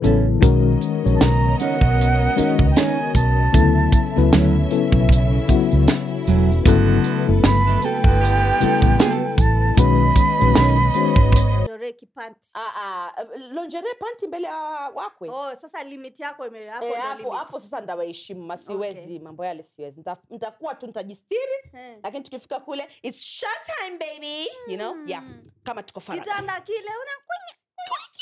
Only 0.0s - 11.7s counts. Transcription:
Already playing: C#3 F#3 B3 D#4 E4 G#4 A4 B4
0.02 A1 C#3 F#3 B3 C#4 E4 A4, closed hi-hat
0.06 A4
0.41 B1 D#3 G#3 B3 C#4 F#4 A#4 C#5 D#5, kick, closed hi-hat
0.81 closed hi-hat
1.03 A#1 C#3 G#3 C#4 F#4 C#5, closed hi-hat
1.10 D#3
1.15 A5
1.21 B1 A#5, snare, closed hi-hat
1.60 C#4 D#4 A#4 F#5, closed hi-hat
1.81 B1, kick
2.01 closed hi-hat
2.36 D#3 G#3 C#4 D#4 F#4 A#4, muted fingered electric bass stroke, closed hi-hat
2.59 C#2, kick
2.71 G5
2.76 C#4 D#4 A#4 G#5, snare, closed hi-hat
3.15 B1 A5, kick, closed hi-hat
3.53 D2 C#3 F#3 B3 C#4 E4 A4 E5, kick, closed hi-hat
3.92 kick, closed hi-hat
4.16 C#2 C#3 F#3 B3 E4 B4, closed hi-hat
4.33 D2 F#3 C#4 E4, snare, closed hi-hat
4.71 C#3 F#3 B3 E4 A4, closed hi-hat
4.92 B1, kick
5.09 kick, closed hi-hat
5.48 C#3 F#3 B3 E4 F#4, muted fingered electric bass stroke, kick, closed hi-hat
5.72 C#2, closed hi-hat
5.88 muted nylon-string guitar stroke, snare, closed hi-hat
6.27 E1 F#3 C#4 E4, closed hi-hat
6.52 closed hi-hat
6.65 G1 C#3 D3 F#3 A3 B3 E4 F#4 A4 B4, kick, closed hi-hat
7.04 closed hi-hat
7.28 F#1 C#3 F#3 B3 E4 A4
7.44 G1 B5, snare, closed hi-hat
7.67 B2 A3 D4
7.82 B3 F#4 A4 G5, closed hi-hat
8.04 G1 D3 B3 F#4, kick
8.21 D3 B3 G4, closed hi-hat
8.60 C#3 G3 A3 B3 E4 F#4 A4, muted fingered electric bass stroke, closed hi-hat
8.67 B3
8.82 A1, kick, closed hi-hat
8.99 B3 F#4 A4, snare, closed hi-hat
9.38 A1 A5, kick, closed hi-hat
9.77 B1 D#3 G#3 B3 C#4 F#4 B4 C#5 D#5 B5, kick, closed hi-hat
10.16 kick, closed hi-hat
10.40 A#1 D#3 G#3 C#4 F#4 B4, closed hi-hat
10.55 B1 C#4 D#4 A#4, snare, closed hi-hat
10.94 D#3 G#3 C#4 F#4 C5, closed hi-hat
11.03 C#5
11.16 G#1, kick
11.32 kick, closed hi-hat

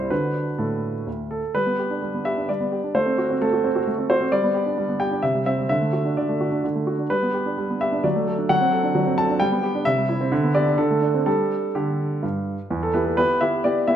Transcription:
Already playing: C2 G3 E4 G4 C5 D5
0.10 D3 D4 F#4 B4
0.58 A2 A4
1.07 D2
1.31 A4
1.55 G3 B4
1.66 B3
1.79 G4
1.91 D4
2.02 G3
2.14 B3
2.25 G4 E5
2.37 D4
2.49 G3 D5
2.60 B3
2.72 G4
2.84 D4
2.95 A3 C5
3.06 C4
3.18 F#4
3.30 C4
3.42 A3 A4
3.53 F#4
3.64 C4
3.76 F#4
3.87 A3
3.98 C4
4.10 F#4 C5
4.21 C4
4.32 G3 D5
4.44 B3
4.54 G4
4.66 D4
4.78 G3
4.89 B3
5.00 G4 G5
5.11 D4
5.22 C3 E5
5.34 G3
5.46 C4 E5
5.58 G3
5.69 D3 E5
5.81 A3
5.93 F#4
6.05 D4
6.17 D3 D5
6.29 A3
6.41 F#4
6.52 D4
6.64 D3
6.75 A3
6.87 F#4
6.99 D4
7.10 G3 B4
7.23 B3
7.34 G4
7.46 D4
7.58 G3
7.70 B3
7.81 G4 E5
7.92 D4
8.04 F#3 D5
8.16 A3
8.28 A4
8.38 D4
8.49 F#3 F#5
8.61 C4
8.72 A4
8.83 D4
8.95 F#3
9.06 C4
9.18 A4 A5
9.30 D4
9.40 G3 G5
9.52 B3
9.63 G4
9.75 D4
9.85 C3 E5
9.97 G3
10.09 E4
10.21 C4
10.32 D3
10.43 B3
10.55 G4 D5
10.67 D4
10.78 D3 A4
10.91 A3
11.02 D4
11.14 C4
11.26 G3 D4 G4 A4
11.75 D3 G4
12.23 G2
12.70 E2
12.83 A4
12.94 B3 E4 G4 B4
13.05 A4
13.17 B3 E4 G4 B4
13.41 B3 E4 G4 E5
13.64 B3 E4 G4 D5
13.87 B3 E4 G4 E5

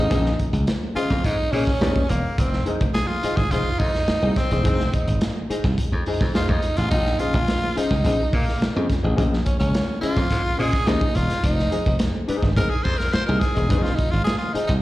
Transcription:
Already playing: D#4
0.10 A#1 C#4 G#4 C5 D#5, kick, closed hi-hat
0.25 snare
0.39 kick, closed hi-hat
0.53 C#2, closed hi-hat
0.67 snare, closed hi-hat
0.95 C#4 F4 G#4 C5 D#5, muted slap bass stroke, closed hi-hat
1.10 F2, kick, snare
1.24 G#2 D#4, kick, closed hi-hat
1.51 A#2 C#4 G#4 C5 D#5, open hi-hat
1.67 kick, snare
1.81 D#2 C#4 G#4 C5 D#5, snare, closed hi-hat
1.96 kick
2.09 E1 A#3, closed hi-hat
2.38 F1 C4, kick, closed hi-hat
2.53 snare
2.65 D#4 G#4 C5 D#5, closed hi-hat
2.81 F1, kick, closed hi-hat
2.94 G#4, snare, closed hi-hat
3.07 F4
3.23 D#4 G#4 C5 D#5, muted slap bass stroke, closed hi-hat
3.36 G#1 G#4, kick, snare
3.51 F1 D#4 F4 G#4 C5 D#5, kick, closed hi-hat
3.79 F2 D#4, kick, open hi-hat
3.95 snare
4.08 muted slap bass stroke, snare, closed hi-hat
4.22 C2 D#4 G#4 C5 D#5
4.36 C4, kick, snare, closed hi-hat
4.50 E1 D#4 G#4 C5 D#5, closed hi-hat
4.64 F1 D#4 G#4 C5 D#5, kick, closed hi-hat
4.80 snare
4.93 D#4, kick, closed hi-hat
5.08 G#1, closed hi-hat
5.21 snare, closed hi-hat
5.50 D#4 G#4 C5 D#5, muted slap bass stroke, closed hi-hat
5.64 C2, kick, snare
5.78 kick, closed hi-hat
5.92 F2
6.06 D#4 G#4 C5 D#5, open hi-hat
6.21 F2, kick, snare
6.34 D#4 F4 G#4 C5 D#5, snare, closed hi-hat
6.49 F2 D#4, kick
6.62 closed hi-hat
6.76 A1 F4, closed hi-hat
6.91 A#1 D#4, kick, closed hi-hat
7.06 snare
7.19 C#4 F4 G#4 C5 D#5, closed hi-hat
7.34 A#1, kick, closed hi-hat
7.48 snare, closed hi-hat
7.76 C#4 D#4 G#4 C5 D#5, muted slap bass stroke, closed hi-hat
7.91 C#2, kick, snare
8.04 A#1 C#4 G#4 C5 D#5, kick, closed hi-hat
8.33 A#2 A#3, kick, open hi-hat
8.48 snare
8.61 muted slap bass stroke, snare, closed hi-hat
8.75 F2 C#4 G#4 C5 D#5
8.90 kick, snare, closed hi-hat
9.03 A1 C#4 G#4 C5 D#5
9.16 A#1 C#4 G#4 C5 D#5, kick, closed hi-hat
9.33 snare
9.45 C#4, kick, closed hi-hat
9.59 C#2 C#4, closed hi-hat
9.74 snare, closed hi-hat
10.01 C#4 F4 G#4 C5 D#5, muted slap bass stroke, closed hi-hat
10.17 F2, kick, snare
10.31 G#2, kick, closed hi-hat
10.58 A#2 C#4 G#4 C5 D#5, open hi-hat
10.73 kick, snare
10.86 D#2 C#4 D#4 G#4 C5 D#5, snare, closed hi-hat
11.01 kick
11.15 E1 F4, closed hi-hat
11.30 snare, closed hi-hat
11.44 F1 D#4, kick, closed hi-hat
11.59 snare
11.71 D#4 G#4 C5 D#5, closed hi-hat
11.86 F1, kick, closed hi-hat
11.99 snare, closed hi-hat
12.28 D#4 G#4 C5 D#5, muted slap bass stroke, closed hi-hat
12.43 G#1, kick, snare
12.56 F1 D#4 G#4 A#4 C5 D#5, kick, closed hi-hat
12.70 G#4
12.83 F2 C5, kick, open hi-hat
12.97 A#4, snare
13.12 C5, muted slap bass stroke, snare, closed hi-hat
13.26 C2 D#4 G#4 A#4 C5 D#5
13.40 G#4, kick, snare, closed hi-hat
13.55 E1 D#4 G#4 C5 D#5, closed hi-hat
13.69 F1 D#4 G#4 C5 D#5, kick, closed hi-hat
13.82 F4, snare
13.95 D#4, kick, closed hi-hat
14.11 G#1 F4
14.24 G#4, snare, closed hi-hat
14.38 F4
14.53 D#4 G#4 C5 D#5, muted slap bass stroke, closed hi-hat
14.67 C2 D#4, kick, snare

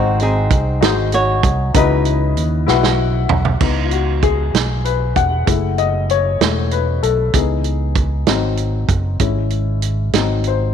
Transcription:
Already playing: G#1 G#2 C4 D#4 F#4 G#4 C5
0.20 C4 D#4 G#4, closed hi-hat
0.51 C2, kick, closed hi-hat
0.81 G#1 D#4 F#4 G#4 C5 D#5, snare, closed hi-hat
1.12 F#4 C#5, closed hi-hat
1.43 C2, kick, closed hi-hat
1.74 C#2 C#3 D#4 E4 F#4 B4 D#5, kick, closed hi-hat
1.80 E3
2.05 closed hi-hat
2.37 D#2, closed hi-hat
2.67 B1 E4 F#4 B4 F#5, snare
2.83 snare
3.29 B1, floor tom
3.45 floor tom
3.60 C#2 E3 B3 D#4, kick, crash
3.85 F4
3.91 F#4, closed hi-hat
4.23 G#4, kick, closed hi-hat
4.54 B1, snare, closed hi-hat
4.85 B4, closed hi-hat
5.16 E1 F#5, kick, closed hi-hat
5.46 F#1 A3 E4 G#4, kick, closed hi-hat
5.78 D#5, closed hi-hat
6.10 C#5, closed hi-hat
6.41 E1 G#3 A3 E4, snare, closed hi-hat
6.71 B4, closed hi-hat
7.03 B1 A4, closed hi-hat
7.34 C#2 E3 B3 D#4 G#4, kick, closed hi-hat
7.64 closed hi-hat
7.95 kick, closed hi-hat
8.27 G#1 F#3 C4 D#4, snare, closed hi-hat
8.57 closed hi-hat
8.89 F#1, kick, closed hi-hat
9.20 G#1 G#3 C#4 E4, kick, closed hi-hat
9.50 closed hi-hat
9.82 closed hi-hat
10.13 G#1 F#3 C4 D#4, snare, closed hi-hat
10.44 C5, closed hi-hat

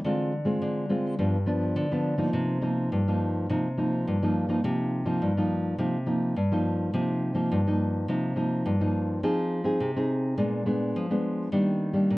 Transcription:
0.04 D3 G#3 C4 F4
0.45 G#3 C4 F4
0.62 D3
0.90 G#3 C4 F4
1.19 G2 F3 B3 D4
1.46 F3 B3 D4
1.76 D3
1.91 F3 B3 D4
2.18 F3 A#3 D#4
2.33 C3
2.62 F3 A#3 D#4
2.92 G2
3.08 F3 A#3 D#4
3.49 C3 F3 A#3 D#4
3.77 F3 A#3 D#4
4.07 G2
4.22 F3 A#3 D#4
4.48 F3 A#3 D#4
4.63 C3 F3 A#3 D#4
5.05 F3 A#3 D#4
5.21 G2
5.37 F3 A#3 D#4
5.78 C3 F3 A#3 D#4
6.06 F3 A#3 D#4
6.36 G2
6.52 F3 A#3 D#4
6.94 C3 F3 A#3 D#4
7.35 F3 A#3 D#4
7.52 G2
7.67 F3 A#3 D#4
8.08 C3 F3 A#3 D#4
8.36 F3 A#3 D#4
8.66 G2
8.81 F3 A#3 D#4
9.23 F3 C4 D#4 G#4
9.64 C4 D#4 G#4
9.80 C3
9.96 C4 D#4 G#4
10.37 A#2 G#3 B3 D4
10.66 G#3 B3 D4
10.96 F3
11.11 G#3 B3 D4
11.52 D#3 G3 A#3 D4
11.94 G3 A#3 D4
12.11 A#2

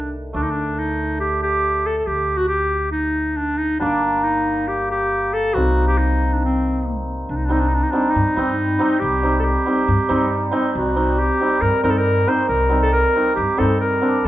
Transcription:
Already playing: C2 D#3 G3 A3 D4
0.33 D2 A3 D4 D5
0.43 D#4
0.51 D4
0.78 D#4
1.20 G4
1.43 G4
1.86 A4
1.97 A4
2.06 D2 G4
2.37 F#4
2.48 G4
2.91 D#4
3.37 D4
3.58 D#4
3.79 G1 G3 A#3 D4 D5
4.24 D#4
4.68 G4
4.91 G4
5.33 A4
5.54 C2 G3 C4 D#4 F#4
5.88 G4
5.98 D#4
6.33 D4
6.45 C4
7.29 C2 D4
7.36 D#4
7.45 G3 D4
7.50 C4 D#4
7.60 D4
7.68 D#4
7.74 D4
7.83 D#4
7.90 G3 C4 D4 D#4
8.10 D#4
8.16 G2
8.36 G2 G3 C4 D#4
8.79 G3 C4 D#4
8.99 C2 G4
9.23 G3 C4 D#4
9.40 G4 A4
9.66 G3 C4 D#4
9.88 G2
10.09 G2 G3 C4 D#4
10.51 G3 C4 D#4
10.75 C2 F#4
10.96 G3 C4 D#4
11.19 G4
11.41 G3 C4 D#4
11.61 G2 A#4
11.83 G2 G3 C4 D#4 A#4
11.90 A4
11.97 A#4
12.27 G3 C4 D#4 C5
12.49 C2 A#4
12.69 G3 C4 D#4
12.81 A4 A#4
12.92 A#4
13.15 G3 C4 D#4
13.36 G2 G4
13.57 G2 G3 C4 D#4 A4
13.80 A#4
14.01 G3 C4 D4

